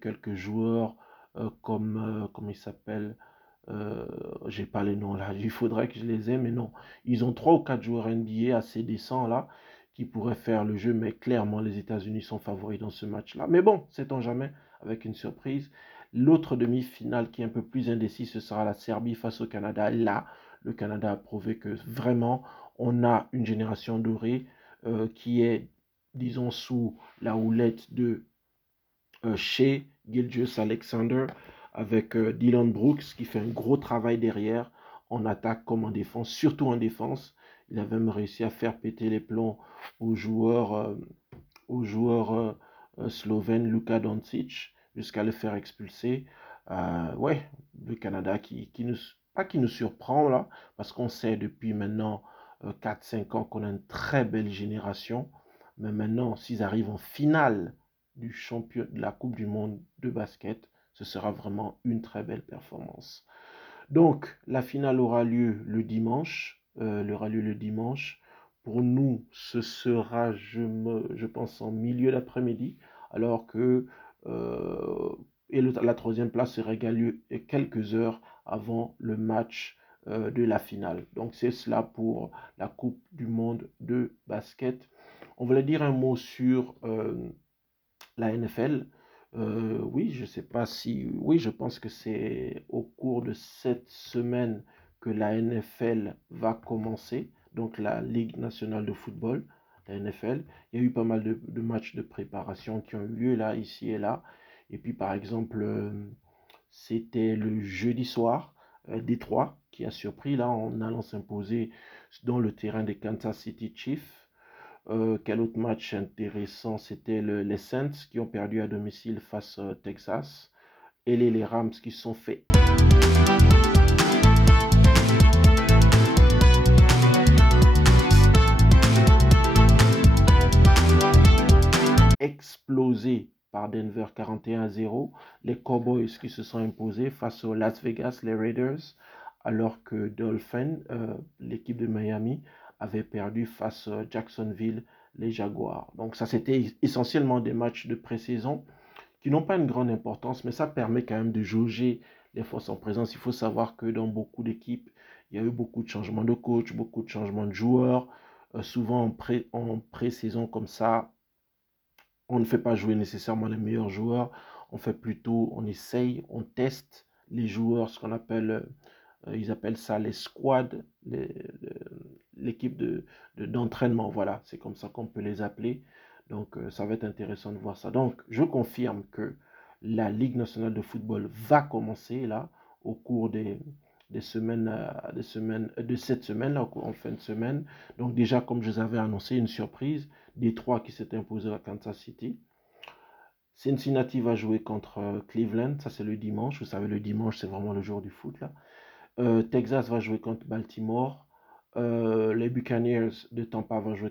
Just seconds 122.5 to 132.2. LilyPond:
<<
  \new Staff \with { instrumentName = "Analog polysynth" } { \time 4/4 \key a \dorian \tempo 4 = 124 <b d' e' g'>8 r16 <b d' e' g'>8 <b d' e' g'>8. r16 <b d' e' g'>8 r16 <b d' e' g'>8 <a c' e' a'>8~ | <a c' e' a'>8 r16 <a c' e' a'>8 <a c' e' a'>8. r16 <a c' e' b'>8 r16 <a c' e' a'>8 <b d' fis' b'>8~ | <b d' fis' b'>8 r16 <b d' fis' a'>8 <b d' fis' b'>8. r16 <b d' fis' b'>8 r16 <b d' fis' b'>8. r16 | <a c' e' a'>8 r16 <a c' e' a'>8 <a c' e' fis'>8. r16 <a c' e' g'>8 r16 <a c' e' a'>8. r16 |
<b d' e' g'>8 r16 <b d' e' g'>8 <b d' e' g'>8. r16 <b d' e' g'>8 r16 <b d' e' g'>8 <a c' e' a'>8 | }
  \new Staff \with { instrumentName = "Horn section" } { \time 4/4 \key a \dorian <b b'>8 r16 <g g'>8 r16 <g g'>16 r16 <a a'>8 <g g'>16 r8. <a a'>16 r16 | <a a'>8 r16 <c' c''>8 r16 <a a'>16 r16 <a a'>8 <a a'>16 r4 r16 | <b b'>8 r16 <fis fis'>8 r16 <fis fis'>16 r16 <a a'>8 <b b'>16 r4 r16 | <a a'>8 r16 <c' c''>8 r16 <a a'>16 r16 <a a'>8 <a a'>16 r4 r16 |
<b b'>8 r16 <g g'>8 r16 <g g'>16 r16 <a a'>8 <g g'>16 r8. <a a'>16 r16 | }
  \new Staff \with { instrumentName = "String machine" } { \clef bass \time 4/4 \key a \dorian << { e'1~ | e'2.~ e'8 fis'8~ | fis'1 | e'1~ |
e'2.~ e'8 e'8 | } \\ { <d g b>2.~ <d g b>8 <c e a>8~ | <c e a>2.~ <c e a>8 <d fis b>8~ | <d fis b>1 | <c e a>1 |
<d g b>2.~ <d g b>8 <c e a>8 | } >> }
  \new Staff \with { instrumentName = "Fingered electric bass" } { \clef bass \time 4/4 \key a \dorian e,,8 e,,8 e,8 r16 e,,8 r16 e,,8 r8 a,,8~ | a,,8 a,,8 a,8 r16 e,8 r16 a,,8 a,16 r16 b,,16 a,,16 | b,,8 b,,8 b,8 r16 d,16 b,,16 b,,16 r16 d,16 b,,16 r16 g,,8 | a,,8 a,,8 a,8 r16 c,8 r16 a,,8 a,16 r16 a,,16 fis,,16 |
e,,8 e,,8 e,8 r16 e,,8 r16 e,,8 r8 a,,8 | }
  \new DrumStaff \with { instrumentName = "Drums" } \drummode { \time 4/4 <hh bd>16 hh16 hh16 <hh bd>16 <hc hh sn>16 hh16 hh16 hh16 <hh bd>16 hh16 <hh bd>16 hh16 <hc hh sn>16 hh16 hh16 hh16 | <hh bd>16 hh16 hh16 <hh bd>16 <hc hh sn>16 hh16 <hh bd>16 hh16 <hh bd>16 hh16 hh16 hh16 <hc hh sn>16 hh16 <hh bd>16 hh16 | <hh bd>16 hh16 hh16 <hh bd>16 <hc hh sn>16 hh16 hh16 hh16 <hh bd>16 hh16 <hh bd>16 hh16 <hc hh sn>16 hh16 hho16 hh16 | <hh bd>16 hh16 hh16 <hh bd>16 <hc hh sn>16 hh16 <hh bd>16 hh16 <hh bd>16 hh16 hh16 hh16 <hc hh sn>16 hh16 <hh bd>16 hh16 |
<hh bd>16 hh16 hh16 <hh bd>16 <hc hh sn>16 hh16 hh16 hh16 <hh bd>16 hh16 <hh bd>16 hh16 <hc hh sn>16 hh16 hh16 hh16 | }
>>